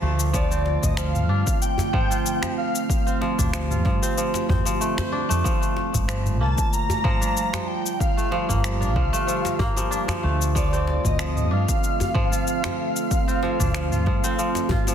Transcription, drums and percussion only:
0.20 cabasa
0.34 kick, cabasa
0.52 cabasa
0.66 djembe slap
0.83 kick, mid tom, cabasa
0.97 finger snap, cabasa
1.15 mid tom, cabasa
1.47 kick, cabasa
1.62 cabasa
1.78 djembe slap, djembe bass, cabasa
1.94 kick, mid tom
2.12 cabasa
2.26 cabasa
2.42 finger snap, djembe slap, djembe tone, cabasa
2.75 cabasa
2.90 kick, cabasa
3.07 cabasa
3.22 djembe slap
3.39 kick, mid tom, cabasa
3.54 finger snap, cabasa
3.71 mid tom, cabasa
3.85 kick, djembe tone
4.03 cabasa
4.18 cabasa
4.34 djembe slap, cabasa
4.49 kick, mid tom, djembe tone, djembe bass
4.66 djembe slap, cabasa
4.81 cabasa
4.98 finger snap, djembe tone, djembe bass, cabasa
5.31 cabasa
5.45 kick, cabasa
5.63 cabasa
5.77 djembe slap
5.94 kick, mid tom, cabasa
6.09 finger snap, cabasa
6.26 mid tom, cabasa
6.58 kick, cabasa
6.73 cabasa
6.90 djembe slap, djembe bass, cabasa
7.05 kick, mid tom
7.22 cabasa
7.37 cabasa
7.53 finger snap, djembe slap, djembe tone, cabasa
7.86 cabasa
8.00 kick, cabasa
8.18 cabasa
8.32 djembe slap
8.49 kick, mid tom, cabasa
8.64 finger snap, cabasa
8.82 mid tom, cabasa
8.96 kick
9.14 cabasa
9.29 cabasa
9.45 djembe slap, cabasa
9.59 kick, mid tom, djembe tone, djembe bass
9.77 djembe slap, cabasa
9.92 cabasa
10.08 finger snap, djembe tone, djembe bass, cabasa
10.42 cabasa
10.56 kick, cabasa
10.73 cabasa
10.87 djembe slap
11.05 kick, mid tom, cabasa
11.19 finger snap, cabasa
11.37 mid tom, cabasa
11.69 kick, cabasa
11.84 cabasa
12.00 djembe slap, djembe bass, cabasa
12.15 kick, mid tom
12.33 cabasa
12.47 cabasa
12.64 finger snap, djembe slap, djembe tone, cabasa
12.96 cabasa
13.11 kick, cabasa
13.29 cabasa
13.43 djembe slap
13.60 kick, mid tom, cabasa
13.74 finger snap, cabasa
13.92 mid tom, cabasa
14.06 kick, djembe slap
14.24 cabasa
14.39 cabasa
14.55 djembe slap, cabasa
14.69 kick, mid tom, djembe tone, djembe bass
14.87 djembe slap, cabasa

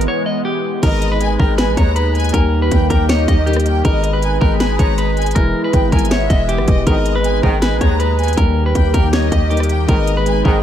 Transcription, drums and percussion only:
0.01 closed hi-hat
0.83 kick, closed hi-hat, crash
1.02 closed hi-hat
1.21 closed hi-hat
1.40 kick
1.58 snare, closed hi-hat
1.77 kick, closed hi-hat
1.96 closed hi-hat
2.15 closed hi-hat
2.20 closed hi-hat
2.24 closed hi-hat
2.29 closed hi-hat
2.34 kick, closed hi-hat
2.71 kick, closed hi-hat
2.90 kick, closed hi-hat
3.09 snare, closed hi-hat
3.28 kick, closed hi-hat
3.47 closed hi-hat
3.53 cross-stick, closed hi-hat
3.60 closed hi-hat
3.66 closed hi-hat
3.85 kick, closed hi-hat
4.04 closed hi-hat
4.22 closed hi-hat
4.41 kick
4.60 snare, closed hi-hat
4.79 kick, closed hi-hat
4.98 closed hi-hat
5.17 closed hi-hat
5.22 closed hi-hat
5.26 closed hi-hat
5.31 closed hi-hat
5.36 kick, closed hi-hat
5.73 kick, closed hi-hat
5.92 kick, closed hi-hat, open hi-hat
5.99 closed hi-hat
6.05 closed hi-hat
6.11 snare, closed hi-hat
6.30 kick, closed hi-hat
6.49 closed hi-hat
6.58 cross-stick
6.68 kick, closed hi-hat
6.87 kick, closed hi-hat
7.06 closed hi-hat
7.24 closed hi-hat
7.43 kick
7.62 snare, closed hi-hat
7.81 kick, closed hi-hat
8.00 closed hi-hat
8.19 closed hi-hat
8.23 closed hi-hat
8.28 closed hi-hat
8.33 closed hi-hat
8.38 kick, closed hi-hat
8.75 kick, closed hi-hat
8.94 kick, closed hi-hat
9.13 snare, closed hi-hat
9.32 kick, closed hi-hat
9.51 closed hi-hat
9.57 cross-stick, closed hi-hat
9.63 closed hi-hat
9.69 closed hi-hat
9.89 kick, closed hi-hat
10.07 closed hi-hat
10.26 closed hi-hat
10.45 kick

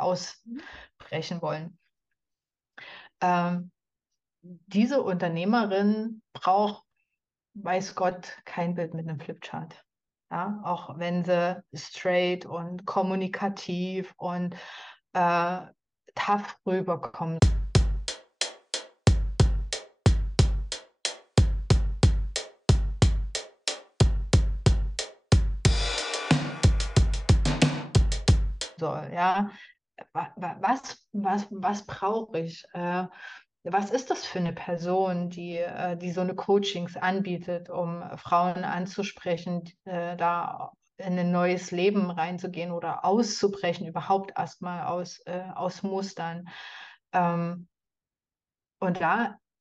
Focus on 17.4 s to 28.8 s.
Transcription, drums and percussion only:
17.42 kick, closed hi-hat
17.75 kick, closed hi-hat
18.08 closed hi-hat
18.41 closed hi-hat
18.74 closed hi-hat
19.07 kick, closed hi-hat
19.40 kick, closed hi-hat
19.73 closed hi-hat
20.06 kick, closed hi-hat
20.39 kick, closed hi-hat
20.72 closed hi-hat
21.05 closed hi-hat
21.38 kick, closed hi-hat
21.70 kick, closed hi-hat
22.03 kick, closed hi-hat
22.36 closed hi-hat
22.69 kick, closed hi-hat
23.02 kick, closed hi-hat
23.35 closed hi-hat
23.68 closed hi-hat
24.00 kick, closed hi-hat
24.33 kick, closed hi-hat
24.66 kick, closed hi-hat
24.99 closed hi-hat
25.32 kick, closed hi-hat
25.65 kick, closed hi-hat, crash
25.98 closed hi-hat
26.14 closed hi-hat
26.31 snare, closed hi-hat
26.63 kick, closed hi-hat
26.80 closed hi-hat
26.96 kick, closed hi-hat
27.14 closed hi-hat
27.29 kick, closed hi-hat
27.45 snare, closed hi-hat
27.62 snare, closed hi-hat
27.95 kick, closed hi-hat
28.12 closed hi-hat
28.28 kick, closed hi-hat
28.61 closed hi-hat

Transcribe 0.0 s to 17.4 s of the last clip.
ausbrechen wollen. Ähm, diese Unternehmerin braucht, weiß Gott, kein Bild mit einem Flipchart. Ja, auch wenn sie straight und kommunikativ und äh, tough rüberkommen